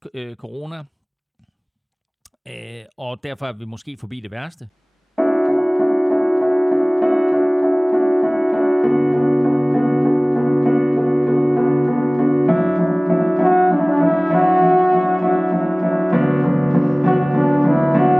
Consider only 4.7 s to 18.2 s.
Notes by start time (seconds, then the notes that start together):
5.18 D4 E4 F#4
5.48 D4 E4 F#4
5.79 D4 E4 F#4
6.10 D4 E4 F#4
6.41 D4 E4 F#4
6.71 D4 E4 F#4
7.01 D4 E4 F#4
7.32 D4 E4 F#4
7.62 D4 E4 F#4
7.92 D4 E4 F#4
8.23 D4 E4 F#4
8.52 D4 E4 F#4
8.83 D3 B3 D4 F#4
9.13 D3 B3 D4 F#4
9.44 D3 B3 D4 F#4
9.74 D3 B3 D4 F#4
10.05 D3 B3 D4 F#4
10.35 D3 B3 D4 F#4
10.65 D3 B3 D4 F#4
10.96 D3 B3 D4 F#4
11.26 D3 B3 D4 F#4
11.56 D3 B3 D4 F#4
11.87 D3 B3 D4 F#4
12.18 D3 B3 D4 F#4
12.48 F#3 D4 E4
12.79 F#3 D4 E4
13.09 F#3 D4 E4
13.38 F#3 D4 E4
13.43 F#4
13.70 F#3 D4 E4
13.80 E4
13.88 D4
14.00 F#3 D4 E4
14.31 F#3 D4 E4 F#4
14.61 F#3 D4 E4
14.92 F#3 D4 E4
15.22 F#3 D4 E4
15.52 F#3 D4 E4
15.82 F#3 D4 E4
16.12 D2 F#3 B3 D4
16.43 D2 F#3 B3 D4
16.74 D2 F#3 B3 D4
17.03 D2 F#3 B3 D4 F#4
17.34 D2 F#3 B3 D4
17.64 D2 F#3 B3 D4
17.68 E4
17.94 D2 F#3 B3 D4
17.99 F#4